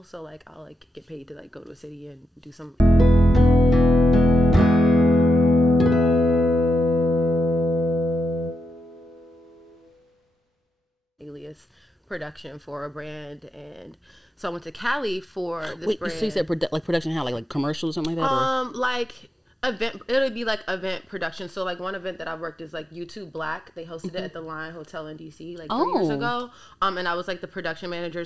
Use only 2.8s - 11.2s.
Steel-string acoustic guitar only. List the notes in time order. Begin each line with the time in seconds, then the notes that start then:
Already playing: E2 E3 G#3 E4
2.99 B4
3.36 B3
3.72 E3
4.13 G#3
4.53 E2 E3
4.57 G#3 B3 G#4
5.80 G#4
5.86 B4
5.92 E5